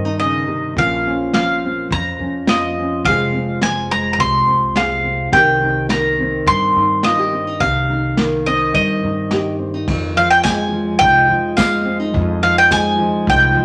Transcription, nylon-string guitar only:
0.00 0.73 G2 medium
0.00 0.76 D#3 medium
0.00 0.22 C4 medium
0.05 0.76 D#4 soft
0.19 0.47 C#3 soft
0.47 0.76 C3 medium
0.77 1.91 A#2 medium
0.77 1.35 F3 medium
0.77 1.64 C4 soft
0.77 1.05 C#4 medium
0.77 2.48 F4 medium
1.07 2.19 C#4 medium
1.35 3.02 F3 medium
1.65 3.07 C4 medium
1.91 3.05 F2 medium
2.20 2.77 C#4 soft
2.49 3.06 F4 medium
2.78 3.03 C#4 soft
3.06 5.34 F2 medium
3.06 3.61 F3 medium
3.06 3.90 G#3 medium
3.06 3.34 C4 medium
3.06 4.75 G#4 medium
3.35 4.48 C4 medium
3.63 5.30 F3 medium
3.91 5.33 G#3 medium
4.20 5.30 C3 medium
4.48 5.04 C4 medium
4.76 5.30 G#4 medium
5.05 5.34 C4 medium
5.32 5.89 C3 medium
5.32 5.89 D#3 medium
5.32 6.20 C4 medium
5.32 5.62 D#4 medium
5.32 7.04 G4 medium
5.63 6.76 D#4 medium
5.90 8.16 D#3 medium
6.20 7.33 C4 medium
6.48 7.58 G2 medium
6.77 7.32 D#4 medium
7.05 7.19 F4 medium
7.19 7.61 G4 medium
7.33 7.47 C4 soft
7.47 7.61 D#4 soft
7.62 8.18 C3 medium
7.90 9.03 D#4 medium
8.17 10.16 D#3 medium
8.47 9.58 C4 medium
8.74 9.84 G2 medium
9.04 9.59 D#4 medium
9.33 9.85 G4 medium
9.59 9.74 C4 soft
9.74 9.88 D#4 soft
9.88 12.13 F2 medium
10.16 10.72 F3 medium
10.45 11.58 G#3 medium
10.72 11.29 F3 medium
11.02 11.84 D#4 medium
11.29 12.42 F3 medium
11.58 12.70 G#3 medium
11.85 12.00 C4 medium
12.00 12.14 D#4 medium
12.14 13.65 F2 medium
12.42 12.98 F3 medium
12.71 13.65 G#3 medium
12.98 13.56 F3 medium
13.28 13.65 D#4 medium
13.56 13.65 F3 medium

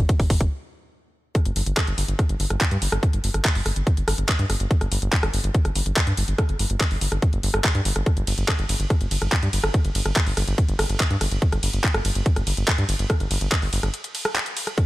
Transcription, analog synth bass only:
0.20 0.25 G1 medium
0.30 0.36 G1 loud
0.41 0.46 G1 loud
1.45 1.51 G1 medium
1.56 1.62 G1 loud
1.66 1.72 G1 medium
1.87 1.93 G1 medium
1.98 2.04 G1 loud
2.08 2.14 G1 loud
2.29 2.35 G1 medium
2.40 2.46 G1 loud
2.50 2.56 G1 medium
2.71 2.77 G2 medium
2.82 2.88 G1 loud
2.92 2.98 G1 medium
3.13 3.19 G1 medium
3.24 3.30 G1 loud
3.34 3.40 G1 medium
3.55 3.61 G1 medium
3.66 3.72 G1 loud
3.76 3.82 G1 loud
3.97 4.03 G1 medium
4.08 4.13 G1 loud
4.18 4.24 G1 medium
4.39 4.45 G2 medium
4.50 4.55 G1 loud
4.60 4.66 G1 medium
4.81 4.87 G1 medium
4.92 4.97 G1 loud
5.02 5.08 G1 medium
5.23 5.29 G1 medium
5.34 5.39 G1 loud
5.44 5.50 G1 loud
5.65 5.71 G1 medium
5.75 5.81 G1 loud
5.86 5.92 G1 medium
6.07 6.13 G2 medium
6.17 6.23 G1 loud
6.28 6.34 G1 medium
6.49 6.55 G1 medium
6.59 6.65 G1 loud
6.70 6.76 G1 loud
6.91 6.97 G1 medium
7.01 7.07 G1 loud
7.12 7.18 G1 loud
7.33 7.39 G1 medium
7.43 7.49 G1 loud
7.54 7.60 G1 medium
7.75 7.81 G2 medium
7.85 7.91 G1 loud
7.96 8.02 G1 loud
8.17 8.23 G1 medium
8.27 8.33 G1 loud
8.38 8.44 G1 medium
8.59 8.64 G1 medium
8.69 8.75 G1 loud
8.80 8.85 G1 loud
9.01 9.06 G1 medium
9.11 9.17 G1 loud
9.22 9.27 G1 medium
9.43 9.48 G2 medium
9.53 9.59 G1 loud
9.64 9.69 G1 medium
9.85 9.90 G1 medium
9.95 10.01 G1 loud
10.06 10.11 G1 medium
10.27 10.32 G1 medium
10.37 10.43 G1 loud
10.48 10.53 G1 loud
10.69 10.74 G1 medium
10.79 10.85 G1 loud
10.90 10.95 G1 medium
11.11 11.16 G2 medium
11.21 11.27 G1 loud
11.31 11.37 G1 medium
11.52 11.58 G1 medium
11.63 11.69 G1 loud
11.73 11.79 G1 medium
11.94 12.00 G1 medium
12.05 12.11 G1 loud
12.15 12.21 G1 loud
12.36 12.42 G1 medium
12.47 12.53 G1 loud
12.57 12.63 G1 medium
12.78 12.84 G2 medium
12.89 12.95 G1 loud
12.99 13.05 G1 medium
13.20 13.26 G1 medium
13.31 13.37 G1 loud
13.41 13.47 G1 medium
13.62 13.68 G1 medium
13.73 13.79 G1 loud
13.83 13.89 G1 loud

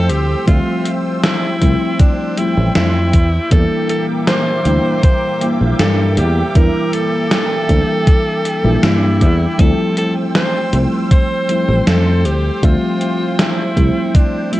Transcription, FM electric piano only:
0.00 0.46 F3 medium
0.00 0.47 G3 medium
0.00 0.48 A3 medium
0.00 0.48 C4 medium
0.00 1.63 E4 medium
0.46 1.56 F3 loud
0.46 1.57 G3 medium
0.46 1.57 A3 medium
0.46 1.57 C4 medium
0.46 1.58 E5 loud
1.61 2.33 F3 medium
1.61 2.33 G3 medium
1.61 2.33 A3 medium
1.61 2.33 C4 medium
1.61 2.34 E4 medium
2.37 3.11 F3 medium
2.37 3.11 G3 medium
2.37 3.11 A3 medium
2.37 3.12 C4 medium
2.37 3.12 E4 medium
3.50 4.60 E3 loud
3.50 4.61 G3 medium
3.50 4.61 A#3 medium
3.50 4.61 D4 medium
3.50 4.62 E4 loud
4.65 5.37 E3 medium
4.65 5.37 G3 medium
4.65 5.37 A#3 medium
4.65 5.37 D4 medium
4.65 5.38 E4 medium
5.40 6.50 E3 medium
5.40 6.51 G3 medium
5.40 6.51 A#3 medium
5.40 6.51 D4 medium
5.40 6.52 E4 medium
6.54 7.64 E3 loud
6.54 7.65 G3 medium
6.54 7.65 A#3 medium
6.54 7.65 D4 medium
6.54 7.66 E4 loud
7.69 8.40 E3 medium
7.69 8.41 G3 medium
7.69 8.41 A#3 medium
7.69 8.41 D4 medium
7.69 8.41 E4 medium
8.63 9.54 E3 medium
8.63 9.54 G3 medium
8.63 9.55 A#3 medium
8.63 9.55 D4 medium
8.63 9.55 E4 loud
9.57 10.68 F3 loud
9.57 10.68 G3 medium
9.57 10.68 A3 medium
9.57 10.69 C4 medium
9.57 10.69 E4 loud
10.73 11.44 F3 medium
10.73 11.44 G3 medium
10.73 11.45 A3 medium
10.73 11.45 C4 medium
10.73 11.45 E4 medium
11.48 12.58 F3 medium
11.48 12.58 G3 medium
11.48 12.59 A3 medium
11.48 12.59 C4 medium
11.48 12.59 E4 medium
12.61 13.72 F3 loud
12.61 13.72 G3 medium
12.61 13.72 A3 medium
12.61 13.73 C4 medium
12.61 13.73 E5 loud
13.76 14.48 F3 medium
13.76 14.48 G3 medium
13.76 14.48 A3 medium
13.76 14.48 C4 medium
13.76 14.49 E4 medium
14.52 14.60 F3 medium
14.52 14.60 G3 medium
14.52 14.60 A3 medium
14.52 14.60 C4 medium
14.52 14.60 E4 medium

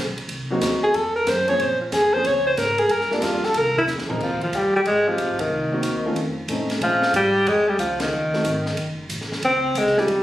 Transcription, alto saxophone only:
0.83 0.97 G#4 medium
0.95 1.15 A4 medium
1.16 1.30 A#4 medium
1.28 1.50 C5 medium
1.48 1.62 C#5 loud
1.61 1.80 C5 medium
1.81 1.95 F4 medium
1.93 2.15 G#4 medium
2.13 2.28 C5 loud
2.27 2.46 C#5 loud
2.47 2.60 C5 medium
2.58 2.81 A#4 medium
2.79 2.93 G#4 medium
2.92 3.12 A#4 loud
3.13 3.25 D4 medium
3.24 3.46 F4 medium
3.45 3.59 A4 loud
3.57 3.77 A#4 loud
3.78 3.84 E4 medium
4.23 4.41 F3 medium
4.43 4.57 F3 medium
4.56 4.75 G3 medium
4.76 4.81 G3 medium
4.87 5.10 G#3 medium
5.08 5.41 F3 medium
5.40 6.38 D#3 medium
6.83 7.13 F3 medium
7.16 7.50 G3 medium
7.48 7.70 G#3 medium
7.68 7.79 G3 medium
7.80 7.99 F3 medium
8.02 8.95 D#3 medium
9.45 9.80 C4 medium
9.78 10.00 G#3 medium
9.99 10.23 G3 medium

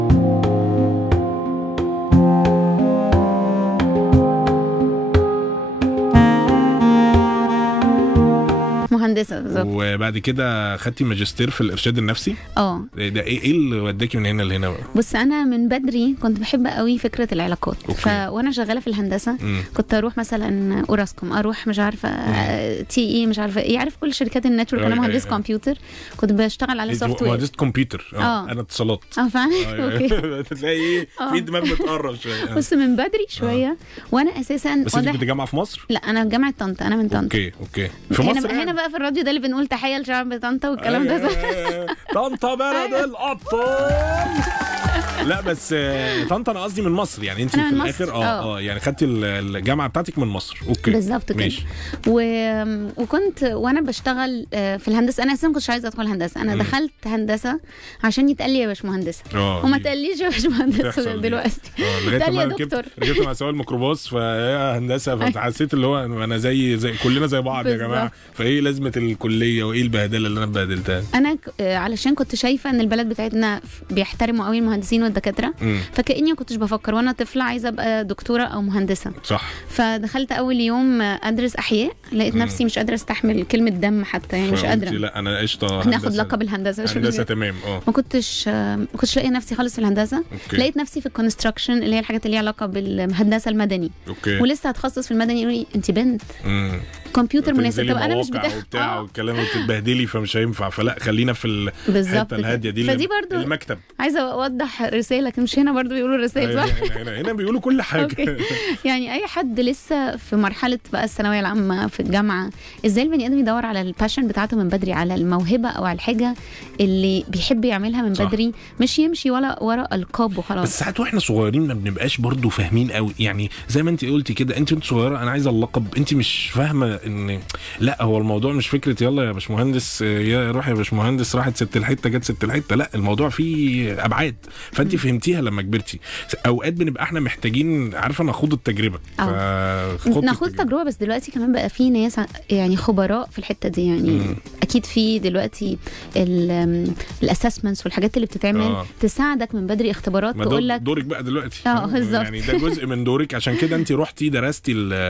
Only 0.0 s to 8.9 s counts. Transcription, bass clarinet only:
0.00 0.12 A#2 loud
0.10 1.45 G#2 medium
2.11 2.80 F3 loud
2.79 3.14 G#3 loud
3.13 3.83 G3 loud
3.82 4.16 F3 medium
4.14 5.14 D#3 medium
6.14 6.49 A#3 loud
6.47 6.79 C4 loud
6.80 7.43 A#3 loud
7.48 7.83 A#3 loud
7.82 8.17 C4 medium
8.16 8.86 A#3 loud

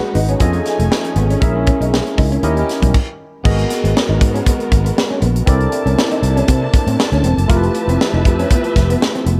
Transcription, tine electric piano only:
0.00 0.38 D#4 medium
0.00 0.38 F#4 medium
0.00 0.39 G#4 medium
0.00 0.39 B4 medium
0.00 0.39 F#5 medium
0.39 1.39 C#4 medium
0.39 1.40 F4 medium
0.39 1.40 G#4 medium
0.39 1.40 A4 medium
0.39 1.41 D#5 medium
1.40 2.41 C#4 medium
1.40 2.41 E4 medium
1.40 2.41 G#4 medium
1.40 2.42 A#4 medium
1.40 2.42 E5 medium
2.43 2.94 C#4 medium
2.43 2.94 E4 medium
2.43 2.94 G4 medium
2.43 2.95 A#4 medium
2.43 2.95 D#5 medium
3.44 5.43 B3 medium
3.44 5.43 F#4 medium
3.44 5.43 G#4 medium
3.44 5.44 A#4 medium
3.44 5.44 D#5 medium
5.46 7.45 C4 medium
5.46 7.45 E4 medium
5.46 7.46 A4 medium
5.46 7.46 A#4 medium
5.46 7.46 D5 medium
7.48 9.39 A3 medium
7.48 9.39 E4 medium
7.48 9.39 F4 medium
7.48 9.39 G4 medium
7.48 7.56 A#4 medium
7.56 9.39 B4 medium

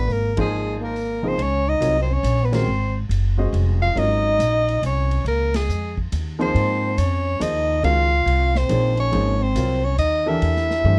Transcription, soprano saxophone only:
0.00 0.13 B4 medium
0.12 0.39 A#4 medium
0.40 0.79 G#4 medium
0.84 1.29 A#4 medium
1.28 1.44 C5 medium
1.42 1.70 C#5 loud
1.69 2.02 D#5 medium
2.02 2.15 C5 medium
2.13 2.47 C#5 loud
2.45 2.56 B4 medium
2.54 2.97 C5 medium
3.82 4.00 F5 loud
3.99 4.84 D#5 loud
4.86 5.24 C#5 medium
5.27 5.57 A#4 medium
5.56 5.98 G#4 medium
6.42 6.99 C5 medium
6.98 7.43 C#5 medium
7.42 7.84 D#5 medium
7.84 8.59 F5 loud
8.57 8.99 C5 medium
9.00 9.44 C#5 loud
9.43 9.86 C5 medium
9.84 9.98 C#5 medium
9.99 10.30 D#5 loud
10.28 10.99 E5 medium

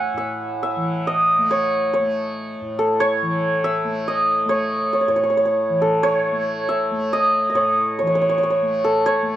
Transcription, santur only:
0.00 1.43 C#5 medium
0.00 0.17 E5 medium
0.00 2.11 F#5 medium
0.00 1.54 G#5 medium
0.18 0.62 E5 medium
0.63 1.13 E5 medium
1.07 3.46 D#5 medium
1.51 1.93 C#5 medium
1.93 3.00 C#5 medium
2.79 5.72 A4 medium
3.00 4.49 C#5 loud
3.64 4.14 E5 medium
4.08 6.46 D#5 medium
4.49 4.93 C#5 medium
4.93 5.01 C#5 medium
5.01 5.08 C#5 soft
5.08 5.16 C#5 medium
5.16 5.23 C#5 medium
5.23 5.29 C#5 medium
5.30 5.37 C#5 soft
5.37 5.45 C#5 medium
5.45 6.03 C#5 medium
5.82 8.74 A4 medium
6.03 7.55 C#5 medium
6.69 7.19 E5 medium
7.13 7.49 D#5 medium
7.50 9.36 D#5 soft
7.55 7.98 C#5 medium
7.99 8.07 C#5 medium
8.07 8.15 C#5 medium
8.15 8.21 C#5 medium
8.21 8.29 C#5 medium
8.29 8.38 C#5 medium
8.38 8.43 C#5 soft
8.43 8.50 C#5 medium
8.50 9.05 C#5 soft
8.84 9.36 A4 medium
9.06 9.36 C#5 loud

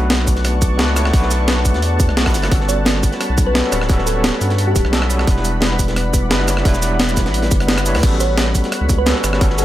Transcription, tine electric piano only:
0.00 0.75 A3 loud
0.00 0.76 B3 medium
0.00 0.77 D4 medium
0.00 0.78 F#4 medium
0.00 0.79 B4 loud
0.77 0.93 A3 medium
0.77 0.94 B3 medium
0.77 0.94 D4 medium
0.77 0.95 F#4 medium
0.77 0.95 B4 loud
0.95 1.09 A3 medium
0.95 1.11 B3 medium
0.95 1.12 D4 medium
0.95 1.12 F#4 medium
0.95 1.13 C#5 medium
1.10 2.13 A3 medium
1.10 2.14 B3 medium
1.10 2.15 D4 medium
1.15 2.16 F#4 medium
1.15 2.17 B4 loud
2.24 2.49 A3 medium
2.24 2.49 B3 medium
2.24 2.50 D4 medium
2.24 2.50 F#4 medium
2.24 2.50 B4 medium
2.48 3.51 G3 medium
2.48 3.52 B3 medium
2.48 3.53 C#4 medium
2.53 3.54 F#4 medium
2.53 3.55 A4 loud
3.53 3.69 G3 medium
3.53 3.70 B3 medium
3.53 3.70 C#4 medium
3.53 3.71 F#4 medium
3.53 3.71 A4 loud
3.71 3.85 G3 medium
3.71 3.87 B3 medium
3.71 3.88 C#4 medium
3.71 3.88 F#4 medium
3.71 3.88 B4 medium
3.86 4.89 G3 medium
3.86 4.90 B3 medium
3.86 4.91 C#4 medium
3.91 4.92 F#4 medium
3.91 4.93 A4 loud
4.91 5.07 G3 medium
4.91 5.08 B3 medium
4.91 5.08 C#4 medium
4.91 5.09 F#4 medium
4.91 5.09 A4 loud
5.09 5.23 G3 medium
5.09 5.25 B3 medium
5.09 5.26 C#4 medium
5.09 5.26 F#4 medium
5.09 5.26 B4 medium
5.24 6.27 G3 medium
5.24 6.28 B3 medium
5.24 6.29 D4 medium
5.29 6.30 E4 medium
5.29 6.31 B4 loud
6.29 6.45 G3 medium
6.29 6.46 B3 medium
6.29 6.46 D4 medium
6.29 6.46 E4 medium
6.29 6.47 B4 loud
6.46 6.61 G3 medium
6.46 6.62 B3 medium
6.46 6.63 D4 medium
6.46 6.64 E4 medium
6.46 6.64 C#5 medium
6.62 7.65 G3 medium
6.62 7.66 B3 medium
6.62 7.67 D4 medium
6.67 7.68 E4 medium
6.67 7.68 B4 loud
7.67 7.83 G3 medium
7.67 7.84 B3 medium
7.67 7.84 D4 medium
7.67 7.84 E4 medium
7.67 7.85 B4 loud
7.84 7.98 G3 medium
7.84 8.00 B3 medium
7.84 8.01 D4 medium
7.84 8.02 E4 medium
7.84 8.02 C#5 loud
7.99 9.03 G3 medium
7.99 9.04 B3 medium
7.99 9.05 C#4 medium
8.05 9.05 F#4 medium
8.05 9.06 A4 loud
9.05 9.21 G3 medium
9.05 9.21 B3 medium
9.05 9.22 C#4 medium
9.05 9.22 F#4 medium
9.05 9.23 A4 loud
9.22 9.36 G3 medium
9.22 9.38 B3 medium
9.22 9.39 C#4 medium
9.22 9.40 F#4 medium
9.22 9.40 B4 medium
9.38 9.65 G3 medium
9.38 9.65 B3 medium
9.38 9.65 C#4 medium
9.43 9.65 F#4 medium
9.43 9.65 A4 loud

